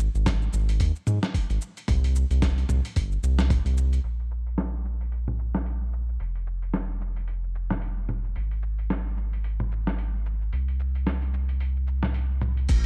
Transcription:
0.14 0.48 G#1 medium
0.14 shaker soft
0.26 kick medium
0.26 snare medium
0.26 mid tom medium
0.26 open hi-hat medium
0.26 shaker soft
0.42 shaker soft
0.53 0.82 G#1 loud
0.53 shaker medium
0.69 open hi-hat soft
0.69 shaker soft
0.80 0.92 D#2 loud
0.80 kick loud
0.80 open hi-hat medium
0.80 shaker soft
0.96 shaker soft
1.07 1.19 G#2 medium
1.07 mid tom medium
1.07 shaker medium
1.23 snare medium
1.23 shaker soft
1.34 kick loud
1.34 open hi-hat medium
1.34 shaker soft
1.50 1.58 G#1 medium
1.50 open hi-hat soft
1.50 shaker soft
1.61 shaker medium
1.77 open hi-hat soft
1.77 shaker soft
1.88 2.25 C2 loud
1.88 kick medium
1.88 mid tom medium
1.88 open hi-hat medium
1.88 shaker soft
2.04 open hi-hat soft
2.04 shaker soft
2.16 shaker medium
2.30 2.65 C2 medium
2.30 open hi-hat soft
2.30 shaker soft
2.42 kick loud
2.42 snare medium
2.42 open hi-hat medium
2.42 shaker soft
2.58 open hi-hat soft
2.58 shaker soft
2.69 2.81 C2 loud
2.69 mid tom medium
2.69 shaker medium
2.85 open hi-hat soft
2.85 shaker soft
2.96 3.18 G1 medium
2.96 kick loud
2.96 open hi-hat medium
2.96 shaker soft
3.12 shaker soft
3.23 3.60 C2 medium
3.23 shaker medium
3.39 snare medium
3.39 open hi-hat soft
3.39 shaker soft
3.50 kick loud
3.50 mid tom medium
3.50 open hi-hat medium
3.50 shaker soft
3.65 4.00 C2 medium
3.65 open hi-hat soft
3.65 shaker soft
3.77 shaker medium
3.93 open hi-hat soft
3.93 shaker soft
4.03 6.18 A#1 medium
4.03 open hi-hat medium
4.03 shaker soft
4.20 open hi-hat soft
4.20 shaker soft
4.31 shaker medium
4.47 open hi-hat soft
4.47 shaker soft
4.58 snare medium
4.58 open hi-hat medium
4.58 shaker soft
4.74 shaker soft
4.85 shaker medium
5.01 open hi-hat soft
5.01 shaker soft
5.12 open hi-hat medium
5.12 shaker soft
5.28 mid tom medium
5.28 shaker soft
5.39 shaker medium
5.55 snare medium
5.55 open hi-hat soft
5.66 open hi-hat medium
5.66 shaker soft
5.82 shaker soft
5.93 shaker medium
6.09 shaker soft
6.20 8.34 F1 medium
6.20 open hi-hat medium
6.20 shaker soft
6.35 open hi-hat soft
6.35 shaker soft
6.47 shaker medium
6.62 open hi-hat soft
6.62 shaker soft
6.74 snare medium
6.74 open hi-hat medium
6.74 shaker soft
6.90 shaker soft
7.01 shaker medium
7.16 open hi-hat soft
7.16 shaker soft
7.28 open hi-hat medium
7.28 shaker soft
7.43 shaker soft
7.55 shaker medium
7.71 snare medium
7.71 mid tom medium
7.71 open hi-hat soft
7.71 shaker soft
7.82 open hi-hat medium
7.82 shaker soft
7.97 shaker soft
8.09 mid tom medium
8.09 shaker medium
8.24 shaker soft
8.36 10.51 G#1 medium
8.36 open hi-hat medium
8.36 shaker soft
8.51 open hi-hat soft
8.51 shaker soft
8.62 shaker medium
8.78 open hi-hat soft
8.78 shaker soft
8.90 snare medium
8.90 open hi-hat medium
8.90 shaker soft
9.06 shaker soft
9.17 shaker medium
9.33 open hi-hat soft
9.33 shaker soft
9.44 open hi-hat medium
9.44 shaker soft
9.60 mid tom medium
9.60 shaker soft
9.72 shaker medium
9.87 snare medium
9.87 open hi-hat soft
9.87 shaker soft
9.98 open hi-hat medium
9.98 shaker soft
10.14 shaker soft
10.26 shaker medium
10.41 shaker soft
10.53 12.67 C2 medium
10.53 open hi-hat medium
10.53 shaker soft
10.68 open hi-hat soft
10.68 shaker soft
10.80 shaker medium
10.95 open hi-hat soft
10.95 shaker soft
11.07 snare medium
11.07 open hi-hat medium
11.07 shaker soft
11.22 open hi-hat soft
11.22 shaker soft
11.34 shaker medium
11.49 open hi-hat soft
11.49 shaker soft
11.60 open hi-hat medium
11.60 shaker soft
11.76 shaker soft
11.87 shaker medium
12.03 snare medium
12.03 mid tom medium
12.03 open hi-hat soft
12.03 shaker soft
12.14 open hi-hat medium
12.14 shaker soft
12.30 shaker soft
12.41 mid tom medium
12.41 shaker medium
12.57 open hi-hat soft
12.57 shaker soft
12.69 12.86 A#1 loud
12.69 kick medium
12.69 open hi-hat medium
12.69 crash loud
12.69 shaker soft

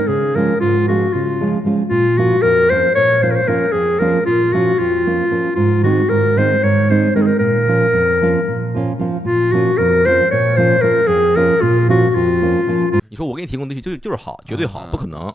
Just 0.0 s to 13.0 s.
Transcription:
0.08 0.48 C#3 medium
0.08 0.37 G#4 medium
0.35 0.52 F3 medium
0.35 0.52 G#3 medium
0.35 0.52 C#4 medium
0.35 0.53 F4 medium
0.35 0.60 A#4 medium
0.60 1.01 G#2 medium
0.60 0.87 F4 medium
0.88 1.05 F3 medium
0.88 1.05 G#3 medium
0.88 1.06 C#4 medium
0.88 1.06 F4 medium
0.88 1.15 F#4 medium
1.13 1.53 C#3 medium
1.13 1.64 F4 medium
1.40 1.57 F3 medium
1.40 1.57 G#3 medium
1.40 1.57 C#4 medium
1.40 1.58 F4 medium
1.65 1.81 F3 soft
1.65 1.82 G#3 medium
1.65 1.82 C#4 soft
1.65 1.82 F4 medium
1.89 2.31 A#2 medium
1.89 2.20 F4 loud
2.18 2.34 F3 soft
2.18 2.35 A#3 medium
2.18 2.35 C#4 medium
2.18 2.35 F4 medium
2.18 2.43 F#4 medium
2.42 2.84 F2 medium
2.42 2.71 A#4 loud
2.70 2.88 F3 soft
2.70 2.88 A#3 soft
2.70 2.88 C#4 medium
2.70 2.89 F4 medium
2.70 2.94 C5 medium
2.95 3.36 A#2 medium
2.95 3.24 C#5 loud
3.22 3.39 F3 medium
3.22 3.40 A#3 medium
3.22 3.40 C#4 soft
3.22 3.40 F4 medium
3.22 3.32 C5 medium
3.31 3.37 A#4 medium
3.35 3.49 C5 medium
3.47 3.64 F3 soft
3.47 3.65 A#3 soft
3.47 3.65 C#4 medium
3.47 3.65 F4 medium
3.47 3.73 A#4 medium
3.72 4.14 F2 medium
3.72 4.01 G#4 medium
3.99 4.18 F3 medium
3.99 4.18 A#3 medium
3.99 4.18 C#4 medium
3.99 4.18 F4 medium
3.99 4.25 A#4 medium
4.26 4.67 A#2 medium
4.26 4.55 F4 medium
4.53 4.71 F3 medium
4.53 4.71 A#3 soft
4.53 4.71 C#4 soft
4.53 4.72 F4 medium
4.53 4.80 F#4 medium
4.79 5.19 F2 soft
4.79 5.55 F4 medium
5.06 5.23 F3 medium
5.06 5.23 A#3 soft
5.06 5.23 C#4 soft
5.06 5.24 F4 medium
5.31 5.48 F3 soft
5.31 5.48 A#3 medium
5.31 5.48 C#4 medium
5.31 5.49 F4 medium
5.55 5.97 G#2 medium
5.55 5.83 F4 medium
5.83 6.01 D#3 medium
5.83 6.01 G#3 medium
5.83 6.02 C4 medium
5.83 6.02 D#4 medium
5.83 6.11 F#4 medium
6.09 6.51 G#2 medium
6.09 6.39 A#4 medium
6.36 6.54 D#3 medium
6.36 6.54 G#3 medium
6.36 6.55 C4 medium
6.36 6.55 D#4 medium
6.36 6.65 C5 medium
6.63 7.03 G#2 soft
6.63 6.91 C#5 medium
6.89 7.07 D#3 medium
6.89 7.07 G#3 medium
6.89 7.07 C4 soft
6.89 7.07 D#4 medium
6.89 7.15 C5 medium
7.14 7.31 D#3 medium
7.14 7.32 G#3 medium
7.14 7.32 C4 soft
7.14 7.32 D#4 medium
7.14 7.23 A#4 medium
7.22 7.28 G#4 medium
7.26 7.38 A#4 medium
7.39 7.81 A#2 medium
7.39 8.95 A#4 loud
7.68 7.85 F3 medium
7.68 7.85 A#3 medium
7.68 7.86 C#4 medium
7.68 7.86 F4 medium
7.93 8.34 F2 medium
8.22 8.39 F3 medium
8.22 8.39 A#3 medium
8.22 8.39 C#4 medium
8.22 8.39 F4 medium
8.48 8.87 A#2 medium
8.75 8.91 F3 medium
8.75 8.91 A#3 medium
8.75 8.92 C#4 medium
8.75 8.92 F4 medium
8.99 9.16 F3 medium
8.99 9.16 A#3 soft
8.99 9.16 C#4 medium
8.99 9.17 F4 medium
9.24 9.65 A#2 medium
9.24 9.54 F4 medium
9.52 9.69 F3 medium
9.52 9.70 A#3 medium
9.52 9.70 C#4 medium
9.52 9.70 F4 medium
9.52 9.79 F#4 medium
9.78 10.19 F2 medium
9.78 10.07 A#4 loud
10.05 10.23 F3 medium
10.05 10.23 A#3 soft
10.05 10.24 C#4 medium
10.05 10.24 F4 medium
10.05 10.30 C5 loud
10.31 10.71 A#2 medium
10.31 10.58 C#5 medium
10.57 10.74 F3 medium
10.57 10.75 A#3 medium
10.57 10.75 C#4 medium
10.57 10.75 F4 medium
10.57 10.83 C5 medium
10.82 10.99 F3 medium
10.82 11.00 A#3 soft
10.82 11.00 C#4 medium
10.82 11.00 F4 medium
10.82 11.09 A#4 loud
11.07 11.49 F2 medium
11.07 11.37 G#4 loud
11.36 11.53 F3 medium
11.36 11.53 A#3 soft
11.36 11.53 C#4 medium
11.36 11.54 F4 medium
11.36 11.63 A#4 loud
11.62 12.03 A#2 medium
11.62 11.89 F4 medium
11.89 12.06 F3 medium
11.89 12.06 A#3 soft
11.89 12.06 C#4 medium
11.89 12.07 F4 medium
11.89 12.10 F#4 loud
12.10 12.16 F#4 medium
12.15 12.55 F2 medium
12.15 12.91 F4 medium
12.42 12.58 F3 medium
12.42 12.59 A#3 medium
12.42 12.59 C#4 soft
12.42 12.59 F4 medium
12.67 12.84 F3 medium
12.67 12.84 A#3 medium
12.67 12.84 C#4 medium
12.67 12.84 F4 medium
12.91 13.00 G#2 medium
12.91 13.00 F4 medium

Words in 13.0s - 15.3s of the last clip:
你说我给你提供的东西就是就是好，绝对好，不可能。